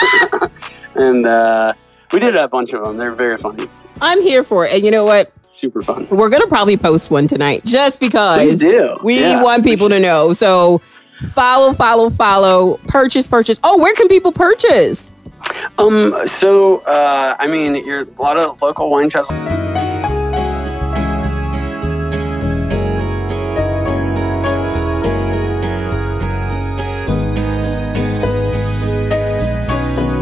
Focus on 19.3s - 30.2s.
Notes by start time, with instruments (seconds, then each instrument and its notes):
Already playing: upright piano D#3 F#3 A#3 C#4 D#4 E4 C#5 D#5 E5, steel-string acoustic guitar F#3 D#4 F#4 A#4, analog synth pad A#4 D#5 F#5 D#6
19.46 fingered electric bass F#2, steel-string acoustic guitar A#4, upright piano E5
19.51 steel-string acoustic guitar D#4 F#4, upright piano E4
19.75 steel-string acoustic guitar D#3 F#3 D#4 F#4 A#4, upright piano F#5
19.80 upright piano F#4
20.04 steel-string acoustic guitar G#4, analog synth pad E5 E6, upright piano G#5
20.08 fingered electric bass C#2, steel-string acoustic guitar C#4 E4, upright piano G#4, analog synth pad C#5 G#5
20.33 steel-string acoustic guitar C#3 G#3 C#4, upright piano F#5
20.37 steel-string acoustic guitar E4 G#4, upright piano F#4
20.65 steel-string acoustic guitar C#4 E4 G#4
20.81 fingered electric bass C#2
20.93 steel-string acoustic guitar C#3 G#3 C#4 E4 G#4, upright piano E3 G#3 C#4 E5
20.97 upright piano E4
21.24 fingered electric bass C#2, steel-string acoustic guitar C#4 E4 G#4
21.53 steel-string acoustic guitar G#3 C#4 E4 G#4
21.82 fingered electric bass D#2, steel-string acoustic guitar C#4 E4 G#4
22.12 steel-string acoustic guitar C#3 G#3 C#4 E4 G#4
22.41 fingered electric bass E1, upright piano E3 G#3 C#4, steel-string acoustic guitar C#4 E4 G#4
22.70 fingered electric bass F#1, french horn section E3 E4, upright piano F#3 G#3 A#3, steel-string acoustic guitar F#3 C#4 G#4 A#4, analog synth pad A#4 F#5 G#5 C#6
22.99 steel-string acoustic guitar C#4 G#4 A#4
23.29 steel-string acoustic guitar F#3 C#4 G#4 A#4
23.56 fingered electric bass F#1, upright piano D#4 D#5, steel-string acoustic guitar G#4 A#4
23.61 steel-string acoustic guitar C#4
23.85 fingered electric bass F#1, steel-string acoustic guitar F#3 C#4 G#4 A#4, upright piano F#3 G#3 A#3 C#4 C#5
24.16 steel-string acoustic guitar C#4 G#4 A#4
24.44 steel-string acoustic guitar F#3 C#4 G#4 A#4, upright piano C#4 C#5
24.74 fingered electric bass E1, steel-string acoustic guitar C#4 G#4 A#4
25.02 fingered electric bass F#1, upright piano F#3 G#3 A#3 A#4, steel-string acoustic guitar F#3 C#4 G#4 A#4, analog synth pad D#6
25.32 steel-string acoustic guitar C#4 G#4 A#4
25.62 steel-string acoustic guitar F#3 C#4 G#4 A#4
25.91 fingered electric bass F#1, steel-string acoustic guitar C#4 G#4 A#4
26.20 fingered electric bass F#1, steel-string acoustic guitar F#3 C#4 G#4 A#4
26.49 steel-string acoustic guitar C#4 G#4 A#4
26.78 steel-string acoustic guitar F#3 C#4 G#4 A#4
27.07 fingered electric bass G#1, upright piano D#3 G#3 B3, french horn section D#3 D#4, steel-string acoustic guitar G#3 B3 D#4 B4, analog synth pad B4 D#5 G#5
27.36 steel-string acoustic guitar G#2 D#3 G#3 B3 D#4 B4
27.64 steel-string acoustic guitar G#3 B3 D#4 B4
27.95 steel-string acoustic guitar G#2 D#3 G#3 B3 D#4 B4, upright piano D#3 G#3 B3
28.23 fingered electric bass G#1, steel-string acoustic guitar G#3 B3 D#4 B4, upright piano B3 B4
28.52 fingered electric bass G#1, steel-string acoustic guitar G#3 B3 D#4 B4
28.82 french horn section G#3 G#4, steel-string acoustic guitar G#3 B3 D#4 B4
29.11 steel-string acoustic guitar G#2 D#3 G#3 B3 D#4 B4, upright piano D#4 D#5
29.40 fingered electric bass A#1, steel-string acoustic guitar G#3 B3 D#4 B4
29.68 fingered electric bass B1, steel-string acoustic guitar B2 D#3 F#3 C#4 D#4 B4, french horn section F#3 F#4, upright piano C#4 C#5, analog synth pad F#5 C#6
29.98 upright piano D#3 B3 C#4 B4, steel-string acoustic guitar F#3 C#4 D#4 B4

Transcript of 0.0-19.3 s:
and uh, we did a bunch of them. They're very funny. I'm here for it. And you know what? Super fun. We're gonna probably post one tonight just because Please do. we Yeah. want people to know. So follow, follow, follow, purchase, purchase. Oh, where can people purchase? Um. So, uh, I mean, you're a lot of local wine shops.